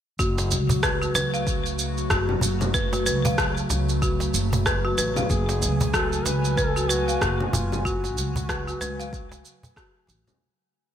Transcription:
0.19 upright bass F#1, analog synth pad C#3 F#3 A3 F#4, marimba F#4, kick, shaker
0.38 cajon slap, shaker
0.51 upright bass C#2, shaker
0.69 cajon bass, shaker
0.83 marimba B4, kick, cross-stick, shaker
1.02 marimba F#4, shaker
1.15 upright bass C#2, marimba B4, cajon slap, shaker
1.34 marimba F5, shaker
1.47 kick, shaker
1.66 shaker
1.79 shaker
1.98 shaker
2.10 upright bass F#1, marimba F#4, kick, cross-stick, shaker
2.29 low conga
2.41 upright bass F#1, cajon bass, shaker
2.61 low conga, shaker
2.74 marimba B4, kick, shaker
2.93 marimba F#4, cajon slap, shaker
3.06 upright bass C#2, marimba B4, shaker
3.25 marimba F5, cajon bass, shaker
3.38 kick, cross-stick, shaker
3.57 shaker
3.70 upright bass C#2, cajon slap, shaker
3.89 shaker
4.02 marimba F#4, kick, shaker
4.20 cajon slap, shaker
4.34 upright bass F#1, shaker
4.53 cajon bass, shaker
4.66 marimba B4, kick, cross-stick, shaker
4.85 marimba F#4
4.98 upright bass A1, marimba B4, cajon slap, shaker
5.16 marimba F5, cajon slap, low conga, shaker
5.30 upright bass F#1, duduk G#4, analog synth pad G#5, kick, shaker
5.49 cajon slap, shaker
5.62 upright bass C#2, shaker
5.81 cajon bass, shaker
5.93 marimba F#4, duduk A4, kick, cross-stick, shaker
6.13 shaker
6.25 upright bass C#2, duduk B4, cajon slap, shaker
6.45 shaker
6.57 duduk A4, marimba B4, kick, shaker
6.76 marimba F#4, shaker
6.89 duduk F#4, marimba B4, shaker
7.08 marimba F5, shaker
7.21 upright bass F#1, kick, cross-stick, shaker
7.40 low conga
7.53 upright bass F#1, duduk F4, cajon bass, shaker
7.72 low conga, shaker
7.85 marimba F#4, duduk F#4, kick, shaker
8.04 cajon slap, shaker
8.17 upright bass C#2, shaker
8.36 cajon bass, shaker
8.49 marimba B4, kick, cross-stick, shaker
8.68 marimba F#4, shaker
8.81 upright bass C#2, marimba B4, cajon slap, shaker
9.00 marimba F5, shaker
9.13 kick, shaker
9.32 cajon slap, shaker
9.45 shaker
9.63 cajon bass, shaker
9.76 marimba F#4, kick, cross-stick, shaker
10.07 upright bass A1, cajon slap, shaker
10.27 upright bass B1, cajon slap, low conga, shaker

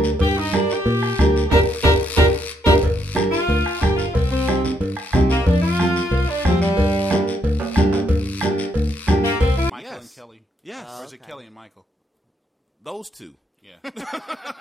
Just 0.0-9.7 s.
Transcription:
Already playing: fingered electric bass D2, nylon-string guitar D4 G4 A#4
0.04 short guiro
0.19 fingered electric bass G2, saxophone section G4, bombo low, cowbell, high conga, long guiro
0.38 saxophone section D#4
0.53 nylon-string guitar D4 G4 A#4, saxophone section D4, bombo rim, high conga, short guiro
0.70 saxophone section G4, short guiro
0.86 fingered electric bass A#2, cowbell, high conga, long guiro
1.03 bombo rim
1.19 fingered electric bass D2, nylon-string guitar D4 G4 A#4, bombo low, bombo rim, high conga, short guiro
1.36 short guiro
1.50 fingered electric bass G1, saxophone section D4 G4 A#4, nylon-string guitar D4 G4 A#4, bombo low, low conga, high timbale, long guiro
1.83 fingered electric bass G1, saxophone section D4 G4 A#4, nylon-string guitar D4 G4 A#4, bombo low, low conga, high timbale, long guiro
2.17 fingered electric bass G1, saxophone section D4 G4 A#4, nylon-string guitar D4 G4 A#4, bombo low, low conga, high timbale, long guiro
2.64 fingered electric bass G1, saxophone section D4 G4 A#4, nylon-string guitar D4 G4 A#4, bombo low, low conga, high timbale, long guiro
2.83 fingered electric bass G1, bombo low, cowbell, high conga, long guiro
3.15 nylon-string guitar D4 G4 A#4, bombo rim, high conga, short guiro
3.31 saxophone section F4, short guiro
3.48 fingered electric bass D2, cowbell, long guiro
3.66 bombo rim
3.81 fingered electric bass G1, nylon-string guitar D4 G4 A#4, saxophone section G4, bombo low, bombo rim, high conga, short guiro
3.96 saxophone section F4, short guiro
4.15 fingered electric bass C2, saxophone section C4, bombo low, cowbell, high conga, long guiro
4.31 saxophone section C4
4.48 nylon-string guitar C4 D#4 G4, bombo rim, high conga, short guiro
4.64 low conga, short guiro
4.80 fingered electric bass G2, cowbell, high conga, long guiro
4.97 bombo rim
5.13 fingered electric bass C2, nylon-string guitar C4 D#4 G4, bombo low, bombo rim, high conga, low conga, low timbale, short guiro
5.30 saxophone section A#3, short guiro
5.46 fingered electric bass F2, saxophone section D4, bombo low, cowbell, high conga, long guiro
5.61 saxophone section F4
5.79 nylon-string guitar C4 F4 A4, bombo rim, high conga, short guiro
5.96 short guiro
6.11 fingered electric bass C2, cowbell, high conga, long guiro
6.29 saxophone section D4
6.45 fingered electric bass F2, saxophone section C4, nylon-string guitar C4 F4 G4, bombo low, bombo rim, high conga, low timbale, short guiro
6.61 saxophone section G3, short guiro
6.77 fingered electric bass G2, bombo low, cowbell, long guiro
7.11 nylon-string guitar A#3 D4 G4, bombo rim, high conga, high timbale, short guiro
7.28 short guiro
7.43 fingered electric bass D2, cowbell, high conga, long guiro
7.60 low timbale
7.76 fingered electric bass G2, nylon-string guitar A#3 D4 G4, bombo low, bombo rim, high conga, low conga, short guiro
7.93 low timbale, short guiro
8.09 fingered electric bass G2, bombo low, cowbell, high conga, long guiro
8.41 nylon-string guitar A#3 D4 G4, bombo rim, high conga, short guiro
8.58 short guiro
8.74 fingered electric bass D2, cowbell, high conga, long guiro
9.07 fingered electric bass G2, nylon-string guitar A#3 D4 G4, bombo low, bombo rim, high conga, low timbale, short guiro
9.24 saxophone section A#3, short guiro
9.40 fingered electric bass C2, saxophone section C4, bombo low, cowbell, long guiro
9.58 saxophone section F4

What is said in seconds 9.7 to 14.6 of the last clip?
Michael yes. and Kelly. Yes, or is it okay. Kelly and Michael? those two. Yeah.